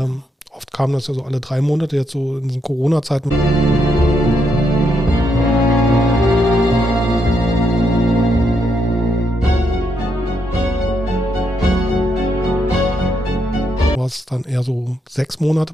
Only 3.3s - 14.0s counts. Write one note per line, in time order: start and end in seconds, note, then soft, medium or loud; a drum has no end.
3.30 5.09 D1 medium
3.30 5.04 D2 medium
3.30 5.04 D3 medium
3.30 3.44 F3 medium
3.30 5.04 F3 medium
3.30 5.04 A3 medium
3.30 5.04 D4 medium
3.30 3.43 F4 loud
3.30 5.04 A4 medium
3.30 5.04 D5 medium
3.30 5.04 F5 medium
3.30 5.04 A5 medium
3.44 3.60 F3 medium
3.44 3.71 A3 medium
3.44 4.78 F4 medium
3.71 3.87 F3 medium
3.71 3.99 G3 medium
3.71 taiko low-mid medium
3.98 4.15 D3 medium
3.98 4.26 A3 medium
3.98 taiko medium
4.26 4.53 A#3 medium
4.26 4.42 D4 medium
4.26 taiko low-mid soft
4.53 4.70 F3 medium
4.53 4.80 A3 medium
4.53 taiko low-mid medium
4.80 4.97 F3 medium
4.80 5.08 G3 medium
5.07 9.20 A#1 medium
5.07 9.46 A#1 medium
5.07 9.20 A#2 medium
5.07 9.13 F3 medium
5.07 9.41 F3 medium
5.07 5.35 F3 medium
5.07 9.17 A#3 medium
5.07 5.24 A#3 medium
5.07 6.13 C#4 loud
5.07 9.44 F4 medium
5.07 9.45 A#4 medium
5.07 9.20 F5 medium
5.07 9.40 F5 medium
5.07 9.20 A#5 medium
5.07 taiko loud
5.35 5.62 E3 medium
5.35 5.51 A#4 medium
5.35 taiko low-mid soft
5.63 6.72 F3 medium
5.89 6.06 C#4 medium
5.89 taiko low-mid medium
6.16 6.33 A#3 medium
6.16 6.71 G4 loud
6.16 taiko medium
6.44 6.61 A#4 medium
6.44 taiko low-mid soft
6.71 6.88 C#4 medium
6.71 6.98 C#4 medium
6.71 7.26 F4 medium
6.71 taiko low-mid medium
6.99 7.26 A3 medium
6.99 7.15 C#4 medium
7.25 7.42 A#3 medium
7.25 9.17 A#3 soft
7.25 9.17 C#4 medium
7.25 taiko medium
7.53 7.70 A#4 medium
7.81 7.97 C#4 medium
8.08 8.24 C#4 medium
8.35 8.52 A#3 medium
8.35 taiko medium
8.62 8.79 A#4 soft
8.90 9.06 C#4 medium
9.17 9.33 C#4 medium
9.43 9.52 F#1 medium
9.43 9.55 F#1 medium
9.43 13.82 F#1 medium
9.43 9.52 F#2 medium
9.43 13.77 C#3 medium
9.43 9.61 F#3 medium
9.43 9.70 A3 soft
9.43 13.81 A3 medium
9.43 13.77 A3 soft
9.43 10.49 F#4 medium
9.43 13.81 F#4 medium
9.43 13.81 A4 medium
9.43 9.69 C#5 medium
9.43 13.81 C#5 medium
9.43 9.70 C#5 medium
9.43 9.69 F#5 medium
9.43 taiko medium
9.71 9.82 F#1 soft
9.71 9.79 F#1 soft
9.71 9.79 F#2 soft
9.71 9.98 C#4 medium
9.71 9.88 F#4 medium
9.71 9.80 F#5 soft
9.98 10.06 F#1 soft
9.98 10.10 F#1 soft
9.98 10.06 F#2 soft
9.98 10.15 A3 medium
9.98 10.26 D#4 medium
9.98 10.07 F#5 soft
9.98 10.07 A5 soft
10.26 10.34 F#1 soft
10.26 10.37 F#1 soft
10.26 10.34 F#2 soft
10.26 10.42 A3 medium
10.26 10.53 C#4 medium
10.26 10.34 F#5 soft
10.26 10.35 F#5 soft
10.53 10.61 F#1 medium
10.53 10.64 F#1 medium
10.53 10.61 F#2 medium
10.53 10.70 F#3 medium
10.53 10.81 B3 soft
10.53 11.07 C#5 medium
10.53 10.79 C#5 medium
10.53 10.79 F#5 medium
10.53 taiko medium
10.80 10.91 F#1 soft
10.80 10.89 F#1 soft
10.80 10.89 F#2 soft
10.80 11.08 A3 soft
10.80 10.97 F#4 soft
10.80 10.89 F#5 soft
11.07 11.16 F#1 soft
11.07 11.19 F#1 soft
11.07 11.16 F#2 soft
11.07 11.24 A3 medium
11.07 11.34 C#4 medium
11.07 11.62 A4 medium
11.07 11.15 F#5 soft
11.07 11.15 A5 soft
11.07 11.16 A5 soft
11.34 11.46 F#1 soft
11.34 11.43 F#1 soft
11.34 11.43 F#2 soft
11.34 11.52 A3 medium
11.34 11.62 C#4 medium
11.34 11.42 F#5 soft
11.34 11.43 F#5 medium
11.61 11.70 F#1 medium
11.61 11.73 F#1 medium
11.61 11.71 F#2 medium
11.61 11.79 F#3 medium
11.61 11.90 B3 medium
11.61 12.69 F#4 medium
11.61 11.87 C#5 medium
11.61 11.87 F#5 medium
11.61 taiko medium
11.88 12.00 F#1 soft
11.88 11.98 F#1 soft
11.88 11.97 F#2 soft
11.88 12.17 A3 medium
11.88 12.06 F#4 medium
11.88 11.96 F#5 soft
11.88 11.97 F#5 soft
12.17 12.25 F#1 soft
12.17 12.28 F#1 soft
12.17 12.25 F#2 soft
12.17 12.34 A3 medium
12.17 12.44 C#4 medium
12.17 12.25 F#5 soft
12.17 12.25 A5 soft
12.43 12.55 F#1 soft
12.43 12.52 F#1 soft
12.43 12.52 F#2 soft
12.43 12.61 A3 medium
12.43 13.26 B3 medium
12.43 12.51 F#5 soft
12.43 12.52 F#5 soft
12.71 12.82 F#1 medium
12.71 12.80 F#1 medium
12.71 12.79 F#2 medium
12.71 12.88 F#3 medium
12.71 12.96 C#5 medium
12.71 12.97 C#5 medium
12.71 13.26 C#5 loud
12.71 12.96 F#5 medium
12.71 taiko medium
12.98 13.09 F#1 medium
12.98 13.07 F#1 soft
12.98 13.07 F#2 soft
12.98 13.15 F#4 medium
12.98 13.06 F#5 medium
12.98 13.07 F#5 medium
13.26 13.37 F#1 medium
13.26 13.34 F#1 medium
13.26 13.34 F#2 medium
13.26 13.42 A3 medium
13.26 13.80 A3 medium
13.26 13.79 A4 medium
13.26 13.34 F#5 medium
13.26 13.34 A5 medium
13.53 13.64 F#1 medium
13.53 13.61 F#1 soft
13.53 13.61 F#2 medium
13.53 13.70 A3 medium
13.53 13.62 F#5 medium
13.80 13.95 G1 medium
13.80 13.89 G1 medium
13.80 13.92 G1 medium
13.80 13.88 G2 medium
13.80 13.95 D3 medium
13.80 13.95 G3 medium
13.80 13.95 A#3 medium
13.80 13.95 D4 medium
13.80 13.95 A#4 medium
13.80 13.95 D5 medium
13.80 taiko medium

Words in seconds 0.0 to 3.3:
ähm, oft kam das ja so alle drei Monate. Jetzt so in diesen Corona-Zeiten